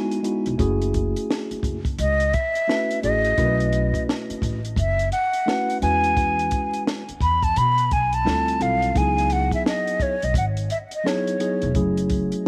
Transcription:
Already playing: G#3 B3 D#4 E4 F#4
0.11 closed hi-hat
0.23 G#3 B3 D#4 E4 F#4, closed hi-hat
0.46 E1, closed hi-hat
0.58 F#1 A3 C#4 E4 F#4 G#4, kick, closed hi-hat
0.82 closed hi-hat
0.94 kick, closed hi-hat
1.16 closed hi-hat
1.30 snare
1.51 muted upright bass stroke, closed hi-hat
1.63 F#1, kick, closed hi-hat
1.85 kick, closed hi-hat
1.99 C#2 D#5, closed hi-hat
2.20 closed hi-hat
2.33 E5, kick, closed hi-hat
2.55 closed hi-hat
2.67 A3 C#4 E4 F#4 B4, snare
2.91 closed hi-hat
3.02 A1 A3 C#4 E4 F#4 G#4 D#5, closed hi-hat
3.25 closed hi-hat
3.37 B1 A3 C#4 E4 F#4 A#4, kick, closed hi-hat
3.46 B4
3.60 closed hi-hat
3.73 closed hi-hat
3.94 kick, closed hi-hat
4.09 snare
4.30 muted upright bass stroke, closed hi-hat
4.42 A1, kick, closed hi-hat
4.65 closed hi-hat
4.76 F#1 E5, kick, closed hi-hat
4.99 closed hi-hat
5.12 F#5, closed hi-hat
5.33 closed hi-hat
5.46 A3 C#4 E4 F#4 B4, snare
5.70 closed hi-hat
5.81 E2 G#3 C#4 E4 F#4 B4 G#5, closed hi-hat
6.04 closed hi-hat
6.17 kick, closed hi-hat
6.39 closed hi-hat
6.51 kick, closed hi-hat
6.73 closed hi-hat
6.87 snare
7.09 muted upright bass stroke, closed hi-hat
7.21 E2 B5, kick, closed hi-hat
7.43 A5, kick, closed hi-hat
7.56 B2 B5, closed hi-hat
7.78 closed hi-hat
7.91 B1 G#5, kick, closed hi-hat
8.13 A5, closed hi-hat
8.25 D2 G3 C4 E4 F4 A4, snare
8.48 closed hi-hat
8.59 B1 G3 C4 E4 F4 A4 F5, closed hi-hat
8.82 closed hi-hat
8.94 C#2 F#3 B3 D#4 E4 G#4 G#5, kick, closed hi-hat
9.18 closed hi-hat
9.30 F#5, closed hi-hat
9.51 E5, kick, closed hi-hat
9.66 D#5, snare
9.87 closed hi-hat
10.00 C#5, kick, closed hi-hat
10.22 B1 D#5, closed hi-hat
10.34 G#1 F#5, kick, closed hi-hat
10.57 closed hi-hat
10.70 E5, closed hi-hat
10.91 D#5, closed hi-hat
11.04 F#3 B3 D#4 E4 G#4 C#5, snare
11.27 closed hi-hat
11.39 F#3 B3 D#4 E4 G#4, closed hi-hat
11.62 E1, closed hi-hat
11.74 F#1 F#3 A3 C#4 E4 G#4, kick, closed hi-hat
11.97 closed hi-hat
12.10 kick, closed hi-hat
12.32 closed hi-hat

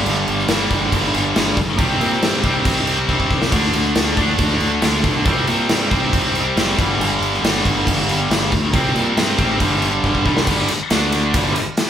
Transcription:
Already playing: G2 D3 G3
0.06 G1, crash
0.28 G1, crash
0.39 snare
0.48 G1 G2 D3 G3, snare, crash
0.71 G1, kick, crash
0.92 G1, kick, crash
1.14 G1 G2 D3 G3, crash
1.36 G1, snare, crash
1.57 F#1, kick, crash
1.78 C2 C3 G3 C4, kick, crash
2.01 A#2, crash
2.13 snare
2.22 G2, snare, crash
2.43 C2 C3 G3 C4, kick, crash
2.65 C2, kick, crash
2.87 crash
3.09 C2 C3 G3 C4, kick
3.20 kick
3.30 C2, kick
3.42 snare
3.52 D2 D3 A3 D4, kick, crash
3.73 D2, crash
3.85 snare
3.95 D2, snare, crash
4.17 D2 D3 A3 D4, kick, crash
4.38 D2, kick, crash
4.60 D2, crash
4.81 D2 D3 A3 D4, snare, crash
5.04 C2, kick, crash
5.25 C2 C3 G3 C4, kick, crash
5.47 A#2, crash
5.59 snare
5.69 G2, snare, crash
5.90 C2 C3 G3 C4, kick, crash
6.13 C2, kick, crash
6.35 crash
6.56 F#1 C3 G3 C4, snare, crash
6.78 G1 G2 D3 G3, kick, crash
6.99 G1, crash
7.21 G1, crash
7.34 snare
7.42 G1 G2 D3 G3, snare, crash
7.65 G1, kick, crash
7.87 G1, kick, crash
8.08 G1 G2 D3 G3, crash
8.30 G1, snare, crash
8.52 D2, kick, crash
8.73 C2 C3 G3 C4, kick, crash
8.96 A#2, crash
9.17 G2, snare, crash
9.38 A1 C3 G3 C4, kick, crash
9.60 G1 G2 D3 G3, kick, crash
9.82 crash
10.04 G1, kick
10.15 kick
10.25 C2 G2 D3 G3, kick
10.37 snare
10.47 G1 G2 D3 G3, kick, crash
10.68 muted fingered electric bass stroke, muted distorted electric guitar stroke, ride
10.90 D2 D3 A3 D4, snare, ride
11.12 ride
11.34 G1 G2 D3 G3, kick, ride
11.56 ride
11.77 snare, ride

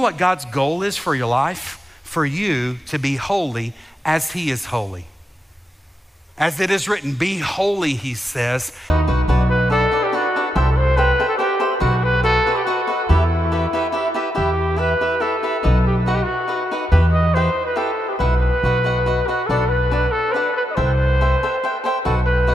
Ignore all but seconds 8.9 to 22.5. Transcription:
Already playing: D#2 D#4
9.08 B1 F#4 B4 D#5 F#5
9.28 B1 D4 F#4 B4 D5 F#5
9.50 B4
9.70 D4 A4 B4 D5 F#5
9.92 D4 B4 D5 F#5
10.03 G4
10.12 D4 F#4 B4 D5 F#5
10.36 D4 B4 D5 F#5
10.55 C2 A4 C5 E5 G5
10.77 C5
10.97 A4 B4 C5 E5 G5
11.19 A4 C5 E5 G5
11.29 A4
11.37 G4 A4 C5 E5 G5
11.60 A4 C5 E5 G5
11.80 B1 F#4 B4 D#5 F#5
12.04 B4
12.24 F#4 A4 B4 D#5 F#5
12.46 F#4 B4 D#5 F#5
12.55 G4
12.65 F#4 B4 D#5 F#5
12.87 F#4 B4 D#5 F#5
13.09 E2 E4 G4 B4 E5
13.52 E4 G4 B4 E5
13.73 E4 G4 B4 E5
13.92 E4 G4 B4 E5
14.14 E4 G4 B4 E5
14.35 E2 E4 G4 B4 E5
14.76 E4 G4 B4 E5
15.01 E4 G4 B4 E5
15.20 E4 G4 A4 B4 E5
15.43 E4 G4 B4 E5
15.63 B1 D#4 B4 D#5 F#5
15.87 G4
16.06 D#4 F#4 B4 D#5 F#5
16.15 G4
16.23 F#4
16.48 D#4 B4 D#5 F#5
16.71 D#4 B4 D#5 F#5
16.91 E2 E4 G4 B4 G5
17.12 D#5
17.34 E4 G4 B4 C5 G5
17.66 B4
17.76 E4 G4 A4 B4 G5
18.09 G4
18.19 B1 E4 B4 E5 F#5
18.41 B4
18.63 B1 F#4 B4 D#5 F#5
18.84 F#4 B4 D#5 F#5
19.06 F#4 B4 D#5 F#5
19.27 F#4 B4 D#5 F#5
19.47 B1 D4 A4 B4 D5 F#5
19.69 B4
19.91 D4 B4 D5 F#5
20.11 A4
20.30 D4 B4 C5
20.35 B4 D5 F#5
20.57 B4
20.71 D#5
20.75 C2 A4 C5 E5 G5
21.21 A4 C5 E5 G5
21.43 A4 C5 E5 G5
21.64 A4 C5 E5 G5
21.84 A4 C5 E5 G5
22.05 B1 F#4 A4 B4 D#5 F#5
22.26 B4
22.47 F#4 B4 D#5 F#5

